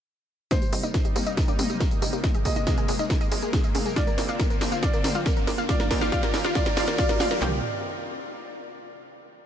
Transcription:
0.51 analog synth pad C3 G3 A#3 D#4, synth arpeggio sound A#3, synth pluck D#4 D#5, grand piano C5, kick, snare, closed hi-hat, mid tom, tambourine, riser
0.62 synth pluck G4, closed hi-hat, tambourine
0.73 analog synth bass C2, synth pluck G4, synth arpeggio sound D#5, open hi-hat, tambourine
0.83 synth arpeggio sound A#3, synth pluck D#4 D#5, closed hi-hat, tambourine
0.94 synth pluck G4, kick, snare, closed hi-hat, tambourine
1.05 synth pluck G4, synth arpeggio sound D#5, closed hi-hat, tambourine
1.16 analog synth bass C2, synth arpeggio sound A#3, synth pluck G4, open hi-hat, tambourine
1.26 synth pluck D#4 D#5, closed hi-hat, tambourine
1.37 synth pluck G4, synth arpeggio sound D#5, kick, snare, closed hi-hat, tambourine
1.48 synth arpeggio sound A#3, synth pluck D4 D5, closed hi-hat, tambourine
1.59 analog synth bass C2, synth pluck G4, open hi-hat, mid tom, tambourine
1.70 synth pluck G4, synth arpeggio sound D#5, closed hi-hat, tambourine
1.81 synth arpeggio sound A#3, synth pluck G4, kick, snare, closed hi-hat, tambourine
1.91 closed hi-hat, tambourine
2.02 analog synth bass A#1, synth pluck G4, synth arpeggio sound D#5, open hi-hat, tambourine
2.13 synth arpeggio sound A#3, synth pluck G4, closed hi-hat, tambourine
2.24 analog synth pad G#3 A#3, synth pluck D#4 D#5, kick, snare, closed hi-hat, mid tom, tambourine
2.34 synth pluck G#4, synth arpeggio sound D#5, closed hi-hat, tambourine
2.45 analog synth bass G#1, synth arpeggio sound A#3, synth pluck G#4, grand piano D#5, kick, open hi-hat, tambourine
2.56 synth pluck D#4 D#5, closed hi-hat, tambourine
2.67 synth pluck G#4, synth arpeggio sound D#5, kick, snare, closed hi-hat, tambourine
2.78 synth arpeggio sound A#3, synth pluck G#4, closed hi-hat, tambourine
2.88 analog synth bass G#1, synth pluck G#4, open hi-hat, tambourine
2.99 synth pluck D#4 D#5, synth arpeggio sound D#5, closed hi-hat, tambourine
3.10 synth arpeggio sound A#3, synth pluck G#4, kick, snare, closed hi-hat, tambourine
3.21 synth pluck D#4 D#5, closed hi-hat, tambourine
3.32 analog synth bass G#1, synth pluck G#4, synth arpeggio sound D#5, open hi-hat, tambourine
3.42 synth arpeggio sound A#3, synth pluck G#4, closed hi-hat, tambourine
3.53 synth pluck G#4, kick, snare, closed hi-hat, tambourine
3.64 synth arpeggio sound D#5, closed hi-hat, tambourine
3.75 analog synth bass D#1, synth arpeggio sound A#3, synth pluck G#4, open hi-hat, mid tom, tambourine
3.86 synth pluck G#4, closed hi-hat, tambourine
3.96 analog synth pad D3 C4, synth pluck F4 F5, synth arpeggio sound D5, grand piano D5, kick, snare, closed hi-hat, mid tom, tambourine
4.07 synth arpeggio sound A#3, synth pluck A#4, closed hi-hat, tambourine
4.18 analog synth bass A#1, synth pluck A#4, snare, open hi-hat, tambourine
4.29 synth pluck F4 F5, synth arpeggio sound D5, closed hi-hat, tambourine
4.40 synth arpeggio sound A#3, synth pluck A#4, kick, snare, closed hi-hat, tambourine
4.50 synth pluck A#4, closed hi-hat, tambourine
4.61 analog synth bass A#1, synth pluck A#4, synth arpeggio sound D5, snare, open hi-hat, tambourine
4.72 synth arpeggio sound A#3, synth pluck F4 F5, closed hi-hat, tambourine
4.83 synth pluck F4 F5, synth arpeggio sound D5, grand piano D5, kick, snare, closed hi-hat, tambourine
4.93 synth arpeggio sound A#3, synth pluck A#4, closed hi-hat, tambourine
5.04 analog synth bass A#1, synth pluck A#4, snare, open hi-hat, mid tom, tambourine
5.15 synth pluck F4 F5, synth arpeggio sound D5, closed hi-hat, tambourine
5.26 synth arpeggio sound A#3, synth pluck A#4, kick, snare, closed hi-hat, tambourine
5.37 synth pluck A#4, closed hi-hat, tambourine
5.47 analog synth bass G#1, synth pluck A#4, synth arpeggio sound D5, snare, open hi-hat, tambourine
5.58 synth arpeggio sound A#3, synth pluck F4 F5, closed hi-hat, tambourine
5.69 analog synth pad D#3 A#3 F4 G4, synth pluck F4 F5, synth arpeggio sound D5, grand piano D5, kick, snare, closed hi-hat, mid tom, tambourine
5.80 synth arpeggio sound A#3, synth pluck A#4, snare, closed hi-hat, tambourine
5.91 analog synth bass D#2, synth pluck A#4, kick, snare, open hi-hat, tambourine
6.01 synth pluck F4 F5, synth arpeggio sound D5, snare, tambourine
6.12 synth pluck F4 F5, synth arpeggio sound D5, grand piano D5, kick, snare, closed hi-hat, tambourine
6.23 synth arpeggio sound A#3, synth pluck A#4, snare, closed hi-hat, tambourine
6.34 analog synth bass D#2, synth pluck A#4, snare, open hi-hat, tambourine
6.45 synth pluck F4 F5, synth arpeggio sound D5, snare, closed hi-hat, tambourine
6.55 synth pluck F4 F5, synth arpeggio sound D5, grand piano D5, kick, snare, closed hi-hat, tambourine
6.66 synth arpeggio sound A#3, synth pluck A#4, snare, closed hi-hat, tambourine
6.77 analog synth bass D#2, synth pluck F4 F5, synth arpeggio sound D5, grand piano D5, snare, open hi-hat, tambourine
6.88 synth arpeggio sound A#3, synth pluck A#4, snare, closed hi-hat, tambourine
6.98 synth pluck F4 F5, synth arpeggio sound D5, grand piano D5, kick, snare, closed hi-hat, tambourine
7.09 synth arpeggio sound A#3, synth pluck A#4, snare, closed hi-hat
7.20 analog synth bass D#2, synth pluck F4 F5, synth arpeggio sound D5, grand piano D5, snare, open hi-hat, mid tom, tambourine
7.31 synth arpeggio sound A#3, synth pluck A#4, snare, tambourine
7.42 analog synth bass C2, analog synth pad C3 C4 D#4 A#4, synth arpeggio sound A#3, grand piano G4, synth pluck G5, snare, clap, floor tom

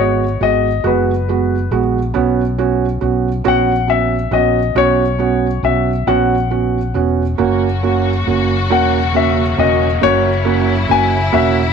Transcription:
Already playing: fretless electric bass G#1, felt piano G#3 B3 F#4
0.00 grand piano C#5
0.41 fretless electric bass G#1, felt piano G#3 B3 F#4, grand piano D#5
0.84 fretless electric bass F#1, felt piano G#3 B3 F#4, grand piano B4
1.28 felt piano G#3 B3 F#4
1.71 fretless electric bass A#1, felt piano G#3 B3 F#4
2.14 fretless electric bass B1, felt piano B3 C#4 F#4
2.58 felt piano B3 C#4 F#4
3.01 fretless electric bass B1, felt piano B3 C#4 F#4
3.44 fretless electric bass A#1, felt piano B3 C#4 F#4, grand piano F#5
3.87 felt piano B3 C#4 F#4, grand piano E5
4.31 fretless electric bass A#1, felt piano B3 C#4 F#4, grand piano D#5
4.75 fretless electric bass B1, felt piano B3 C#4 F#4, grand piano C#5
5.19 felt piano B3 C#4 F#4
5.63 fretless electric bass B1, felt piano B3 C#4 F#4, grand piano E5
6.07 fretless electric bass A#1, felt piano B3 C#4 F#4, grand piano F#5
6.50 felt piano B3 C#4 F#4
6.94 fretless electric bass E1, felt piano B3 C#4 F#4
7.38 fretless electric bass F#1, string section C#3 F#3 A#3 F#4, felt piano A#3 C#4 F#4
7.83 felt piano A#3 C#4 F#4
8.27 fretless electric bass F#1, felt piano A#3 C#4 F#4
8.70 fretless electric bass E1, felt piano A#3 C#4 F#4, grand piano F#5
9.14 felt piano A#3 C#4 F#4, grand piano E5
9.58 fretless electric bass E1, felt piano A#3 C#4 F#4, grand piano D#5
10.01 fretless electric bass F#1, felt piano A#3 C#4 F#4, string section E4, grand piano C#5
10.45 felt piano A#3 C#4 F#4
10.89 fretless electric bass F#1, felt piano A#3 C#4 F#4, grand piano G#5
11.32 fretless electric bass E1, felt piano A#3 C#4 F#4, grand piano E5

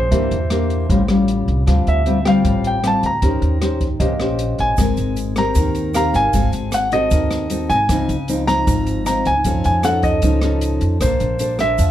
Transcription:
Already playing: upright bass A#1, nylon-string guitar C5, grand piano C5, tine electric piano G#5 C6 D#6
0.11 upright bass E2, nylon-string guitar E3 A#3 D4 G4, tine electric piano E5, kick, closed hi-hat
0.31 upright bass E2, closed hi-hat
0.50 nylon-string guitar A#3 D4 G4, cross-stick, closed hi-hat
0.70 closed hi-hat
0.89 upright bass A1, nylon-string guitar A2 G3 C#4 F4, kick, closed hi-hat
1.08 nylon-string guitar G3 C#4 F4, cross-stick, closed hi-hat
1.28 closed hi-hat
1.48 upright bass C2, closed hi-hat
1.66 upright bass D2, nylon-string guitar D3 G3 C4 F4, kick, cross-stick, closed hi-hat
1.87 upright bass D2, grand piano E5, closed hi-hat
2.06 nylon-string guitar G3 C4 F4, closed hi-hat
2.25 nylon-string guitar G3 C4 F4, grand piano F5, tine electric piano G5, cross-stick, closed hi-hat
2.44 upright bass A1, nylon-string guitar A2, kick, closed hi-hat
2.64 grand piano G5, closed hi-hat
2.83 nylon-string guitar G3 C4 F4, cross-stick, closed hi-hat
2.87 grand piano A5
3.03 upright bass D2, grand piano A#5, closed hi-hat
3.22 upright bass D#2, nylon-string guitar D#3 C#4 G4 C5, kick, closed hi-hat
3.42 upright bass D#2, closed hi-hat
3.61 nylon-string guitar C#4 G4 C5, cross-stick, closed hi-hat
3.81 kick, closed hi-hat
4.00 upright bass A#1, nylon-string guitar A#2 C#4 G4 C5, tine electric piano D#5, kick, closed hi-hat
4.20 nylon-string guitar C#4 G4 C5, cross-stick, closed hi-hat
4.39 closed hi-hat
4.59 upright bass A1, grand piano G#5, closed hi-hat
4.77 upright bass G#1, nylon-string guitar G#3 C4 A#4, kick, cross-stick, closed hi-hat, shaker
4.97 upright bass G#1, closed hi-hat, shaker
5.17 closed hi-hat, shaker
5.36 nylon-string guitar C4 G4 A#4, grand piano A#5, cross-stick, closed hi-hat, shaker
5.55 upright bass D#2, nylon-string guitar D#3, kick, closed hi-hat, shaker
5.75 closed hi-hat, shaker
5.94 nylon-string guitar C4 G4 A#4, tine electric piano F5, grand piano A#5, cross-stick, closed hi-hat, shaker
6.14 upright bass G#1, grand piano G#5, closed hi-hat, shaker
6.33 upright bass G#1, nylon-string guitar G#3 C4 F#4 A4, kick, closed hi-hat, shaker
6.53 upright bass G#1, closed hi-hat, shaker
6.72 grand piano F#5, cross-stick, closed hi-hat, shaker
6.92 nylon-string guitar C4 F#4 A4, grand piano D#5, closed hi-hat, shaker
7.11 upright bass D#2, nylon-string guitar D#3, kick, closed hi-hat, shaker
7.31 cross-stick, closed hi-hat, shaker
7.50 nylon-string guitar C4 F#4 A4, closed hi-hat, shaker
7.70 upright bass G#1, grand piano G#5, closed hi-hat, shaker
7.89 upright bass C#2, nylon-string guitar C#3 F3 C4 D#4, kick, cross-stick, closed hi-hat, shaker
8.09 upright bass C#2, closed hi-hat, shaker
8.28 nylon-string guitar F3 C4 D#4, closed hi-hat, shaker
8.47 nylon-string guitar F3 C4 D#4, grand piano A#5, cross-stick, closed hi-hat, shaker
8.67 upright bass G#1, nylon-string guitar G#2, kick, closed hi-hat, shaker
8.87 closed hi-hat, shaker
9.06 nylon-string guitar F3 C4 D#4, grand piano A#5, cross-stick, closed hi-hat, shaker
9.25 upright bass C#2, grand piano G#5, closed hi-hat, shaker
9.44 upright bass F2, nylon-string guitar F3 C#4 D#4 A4, kick, closed hi-hat, shaker
9.64 upright bass F2, grand piano G#5, closed hi-hat, shaker
9.83 nylon-string guitar C#4 D#4 A4, tine electric piano A4, grand piano F#5, cross-stick, closed hi-hat, shaker
10.03 grand piano D#5, kick, closed hi-hat, shaker
10.22 upright bass C#2, nylon-string guitar F3 C#4 D#4 A4, kick, closed hi-hat, shaker
10.41 nylon-string guitar C#4 D#4 A4, cross-stick, closed hi-hat, shaker
10.61 closed hi-hat, shaker
10.81 upright bass F2, closed hi-hat, shaker
11.01 upright bass A#1, nylon-string guitar A#3 D4 A4 C5, grand piano C5, kick, cross-stick, closed hi-hat, shaker
11.20 upright bass A#1, closed hi-hat, shaker
11.39 nylon-string guitar D4 A4 C5, closed hi-hat, shaker
11.59 nylon-string guitar D4 A4 C5, grand piano E5, cross-stick, closed hi-hat, shaker
11.78 upright bass F2, nylon-string guitar F3, kick, closed hi-hat, shaker

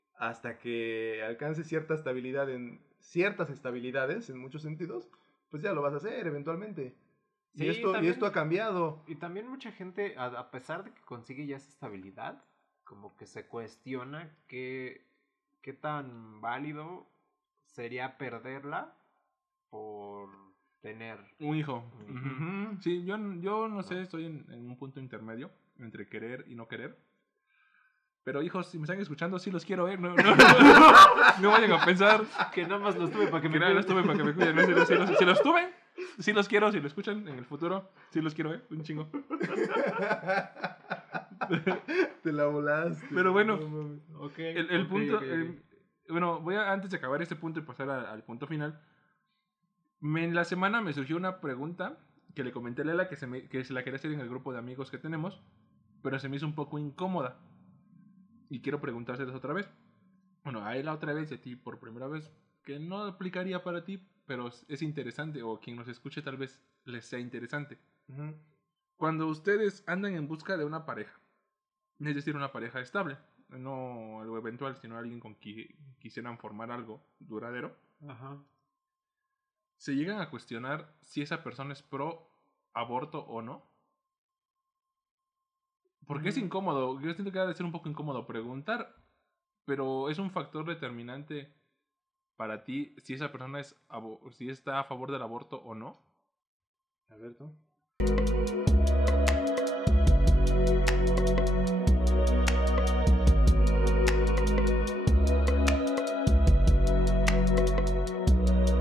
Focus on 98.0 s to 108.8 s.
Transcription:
Already playing: 808-style bass G#1, ambient pad G#3 F#4 A#4 B4
98.07 closed hi-hat
98.18 cross-stick
98.27 closed hi-hat
98.47 ambient pad C#4 B4 D#5 E5, closed hi-hat
98.67 808-style bass C#2, kick, closed hi-hat
98.87 closed hi-hat
99.07 cross-stick, closed hi-hat
99.27 finger snap, closed hi-hat
99.47 closed hi-hat
99.57 cross-stick, closed hi-hat
99.67 closed hi-hat
99.87 808-style bass C#2, kick, closed hi-hat
100.07 808-style bass F#1, ambient pad F#3 F#4, kick, closed hi-hat
100.27 808-style bass F#1, kick, closed hi-hat
100.47 closed hi-hat
100.67 closed hi-hat
100.87 finger snap, closed hi-hat
101.07 closed hi-hat
101.17 cross-stick, closed hi-hat
101.27 closed hi-hat
101.38 cross-stick
101.47 closed hi-hat
101.67 ambient pad B3 A#4 C#5 D#5, closed hi-hat
101.87 808-style bass B1, kick, closed hi-hat
102.07 closed hi-hat
102.27 closed hi-hat
102.47 finger snap, closed hi-hat
102.67 closed hi-hat
102.78 cross-stick
102.87 closed hi-hat
103.07 808-style bass B1, kick, closed hi-hat
103.27 808-style bass G#1, ambient pad G#3 F#4 A#4 B4, kick, closed hi-hat
103.47 808-style bass G#1, kick, closed hi-hat
103.67 closed hi-hat
103.87 closed hi-hat
104.07 finger snap, closed hi-hat
104.27 closed hi-hat
104.37 cross-stick, closed hi-hat
104.47 closed hi-hat
104.58 cross-stick
104.67 closed hi-hat
104.87 ambient pad C#4 B4 D#5 E5, closed hi-hat
105.07 808-style bass C#2, kick, closed hi-hat
105.27 closed hi-hat
105.47 cross-stick, closed hi-hat
105.67 finger snap, closed hi-hat
105.87 closed hi-hat
105.97 cross-stick, closed hi-hat
106.07 closed hi-hat
106.27 808-style bass C#2, kick, closed hi-hat
106.47 808-style bass F#1, ambient pad F#3 F#4, kick, closed hi-hat
106.67 808-style bass F#1, kick, closed hi-hat
106.87 closed hi-hat
107.07 closed hi-hat
107.27 finger snap, closed hi-hat
107.47 closed hi-hat
107.57 cross-stick, closed hi-hat
107.67 closed hi-hat
107.78 cross-stick
107.87 closed hi-hat
108.07 ambient pad B3 A#4 C#5 D#5, closed hi-hat
108.27 808-style bass B1, kick, closed hi-hat
108.47 closed hi-hat
108.67 closed hi-hat

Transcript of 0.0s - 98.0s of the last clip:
hasta que alcances cierta estabilidad en ciertas estabilidades, en muchos sentidos, pues ya lo vas a hacer eventualmente. Sí, y, esto, y también- esto ha cambiado. Y también mucha gente, a, a pesar de que consigue ya esa estabilidad, como que se cuestiona qué, qué tan válido sería perderla por tener. Un hijo. Sí, yo, yo no sé, estoy en, en un punto intermedio entre querer y no querer. Pero hijos, si me están escuchando, sí los quiero, ¿eh? No, no, no, no vayan a pensar Que nada más los tuve para que que me nada, los cuiden. tuve para que me cuiden. ¿no? Si, los, si los- si los tuve, sí los quiero, si lo escuchan en el futuro, sí los quiero, ¿eh? Un chingo. Te la volaste. Pero bueno. No mames. Ok, El, el ok, punto, ok, ok. el- bueno, voy a, antes de acabar este punto y pasar a- al punto final. Me- en la semana me surgió una pregunta que le comenté a Lela que se, me- que se la quería hacer en el grupo de amigos que tenemos, pero se me hizo un poco incómoda. Y quiero preguntárselas otra vez. Bueno, a él otra vez y a ti por primera vez, que no aplicaría para ti, pero es- es interesante, o quien nos escuche tal vez les sea interesante. Cuando ustedes andan en busca de una pareja, es decir, una pareja estable, no algo eventual, sino alguien con quien quisieran formar algo duradero, Ajá. se llegan a cuestionar si esa persona es pro aborto o no. Porque es incómodo, yo siento que ha de ser un poco incómodo preguntar, pero es un factor determinante para ti si esa persona es abo- si está a favor del aborto o no. A ver tú.